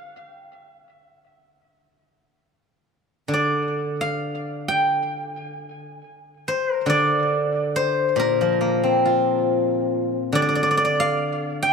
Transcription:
Already playing: F#5
0.30 G5
3.28 D3
3.34 D5
4.01 F5
4.68 G5
6.48 C5
6.73 A#4
6.86 D3 D5
7.76 C5
8.16 A#2 A#4
8.41 F3
8.61 A#3
8.84 C4
9.05 F4
10.32 D3 D5
10.42 D5
10.49 D5
10.55 D5
10.63 D5
10.71 D5
10.77 D5
10.85 D5
11.00 F5
11.63 G5

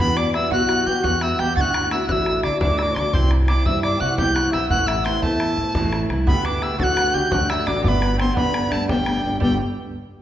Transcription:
0.00 E2 E3 G3 B3 F#4 B4 B5
0.17 D4 D5 D6, bodhran
0.33 E3 G3 B3 E4 F#4 E5 E6, bodhran
0.51 B1 E3 G3 B3 F#4 F#5 F#6, bodhran
0.68 F#4, bodhran
0.86 E3 G3 B3 F#4 G4 G5 G6
1.03 E2 E3 G3 B3 F#4 F#5 F#6, bodhran
1.13 bodhran
1.21 E4 E5 E6, bodhran
1.38 E2 E3 G3 B3 F#4 G4 G5 G6, bodhran
1.56 D2 A2 E3 A3 D4 F#4 F#5 A6, bodhran
1.61 F#6
1.69 F#5
1.74 F#4, bodhran
1.80 F#5
1.91 E3 A3 D4 E4 F#4 E5 E6, bodhran
2.08 A1 D2 A2 E3 A3 D4 E4 F#4 E5 E6 F#6, bodhran
2.21 E4
2.26 bodhran
2.32 E4
2.43 D3 E3 A3 D4 F#4 D5 D6, bodhran
2.60 D2 A2 E3 A3 D4 F#4 D5 D6, bodhran
2.70 bodhran
2.75 E5 E6, bodhran
2.79 D5 D6
2.92 D2 E3 C5 C6
2.96 A3 D4 F#4 D5 D6, bodhran
3.13 C2 C3 E3 G3 C4 E4 C5 C6, bodhran
3.31 bodhran
3.47 E3 G3 C4 D4 E4 D6, bodhran
3.65 G2 C3 E3 G3 C4 E4 E5 E6, bodhran
3.83 D4 D5 D6, bodhran
3.96 E4 F#5 G5 F#6
4.01 C3 G3 C4 F#4
4.17 C2 C3 E3 G3 C4 E4 G4 G5 G6, bodhran
4.27 bodhran
4.34 F#4 F#5 F#6, bodhran
4.52 B1 E3 G3 C4 E4 E5 E6, bodhran
4.69 A1 A2 E3 A3 C4 E4 F#4 F#5 F#6, bodhran
4.87 E4 E5 E6, bodhran
5.04 E3 A3 C4 E4 C6, bodhran
5.22 E2 A2 E3 A3 C4 E4 A4 A5, bodhran
5.40 bodhran
5.56 A2 A3 C4 E4
5.74 A1 A2 E3 A3 C4 E4, bodhran
5.84 bodhran
5.93 bodhran
6.09 C2 E3 A3 C4 E4, bodhran
6.26 D2 A2 D3 G3 A3 B3 G4 B4 B5, bodhran
6.44 D4 D6, bodhran
6.61 D3 G3 A3 E4 G4 E6, bodhran
6.78 D2 A2 D3 A3 D4 F#4 F#5 A6, bodhran
6.83 F#6
6.90 F#4
6.97 bodhran
7.01 F#4
7.13 D3 A3 D4 F#4 G4 G5 G6
7.31 D2 A2 D3 A3 D4 F#4 F#5 F#6, bodhran
7.41 bodhran
7.49 E4 E5 E6, bodhran
7.65 A1 D3 A3 D4 F#4 D5 D6, bodhran
7.76 C4
7.83 G1 G2 D3 G3 A3 B3 D4 B4 D6, bodhran
7.88 B5
8.02 B4, bodhran
8.18 G3 A3 B3 C4 D4 C5 C6, bodhran
8.34 D2 G2 D3 G3 A3 B3 D4 B4 B5, bodhran
8.54 bodhran
8.70 G2 G3 A3 B3 D4 A4 A5, bodhran
8.87 G1 G2 D3 G3 A3 B3 D4 G4 G5, bodhran
8.98 bodhran
9.06 bodhran
9.22 G1 G3 A3 B3 D4
9.40 G1 G2 D3 G3 A3 B3 D4 G4 G5, bodhran

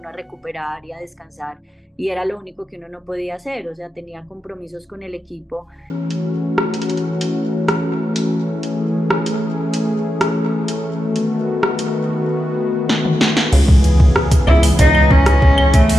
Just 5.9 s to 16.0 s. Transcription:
Already playing: E3 C#4
5.95 A3 F#4
6.10 closed hi-hat
6.58 cross-stick
6.74 closed hi-hat
6.82 closed hi-hat
6.89 closed hi-hat
6.97 closed hi-hat
7.21 closed hi-hat
7.68 cross-stick, closed hi-hat
8.16 closed hi-hat
8.47 G#4
8.63 closed hi-hat
9.10 cross-stick
9.26 closed hi-hat
9.74 closed hi-hat
10.21 cross-stick, closed hi-hat
10.68 closed hi-hat
11.00 D#3 B3 F#4
11.16 closed hi-hat
11.63 cross-stick
11.79 closed hi-hat
12.89 snare
13.05 high tom
13.21 snare
13.37 snare
13.53 C#2 C#3 E3 B3 G#4, crash
13.68 kick
13.84 closed hi-hat
14.00 kick
14.16 cross-stick
14.31 kick, closed hi-hat
14.47 C#2 E4, claves
14.63 open hi-hat, claves
14.79 C#2 D#4, kick, closed hi-hat
14.95 claves
15.11 C#4, kick
15.26 cross-stick, closed hi-hat
15.42 kick
15.58 claves
15.74 A3, kick, closed hi-hat
15.89 open hi-hat

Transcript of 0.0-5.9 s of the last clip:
uno a recuperar y a descansar y era lo único que uno no podía hacer, o sea, tenía compromisos con el equipo